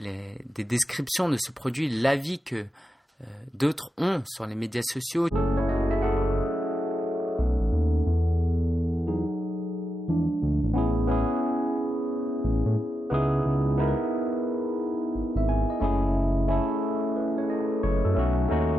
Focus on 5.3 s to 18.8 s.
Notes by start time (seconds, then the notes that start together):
Already playing: F#1 F#3 A3 C#4 E4 G#4
5.35 C#4 A4
5.57 E4 C#5
5.69 F#4 D#5
5.91 G#4 E5
6.02 A4 F#5
7.38 B1 A3 C#4 D#4
7.60 A1
7.72 D#2
8.07 E2
9.07 F#3 D#4 G#4
10.08 E2 F3 G#3 D4
10.42 D2
10.63 A1
10.74 A1 B3 C#4 E4
10.78 G#4
11.07 B3 C#4 E4
11.11 G#4
12.44 A1
12.66 A2
13.10 C#2 B3 D#4 E4
13.14 G#4
13.46 C#2
13.77 B3 D#4 E4
13.82 A#4
13.88 B4
15.15 G#1
15.35 G#1 E5
15.49 G#5
15.70 D#5
15.80 F#1 A3 C#4 E4 G#4
16.48 A3 C#4 E4 A4
17.16 B4
17.38 C#5
17.50 D#5
17.83 F#1 C#5
18.05 F#2 A4
18.15 B1 A3 C#4 D#4 F#4
18.48 D#2 A3 C#4 D#4 F#4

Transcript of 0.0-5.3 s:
des, descriptions de ce produit, l'avis que euh, d'autres ont sur les médias sociaux?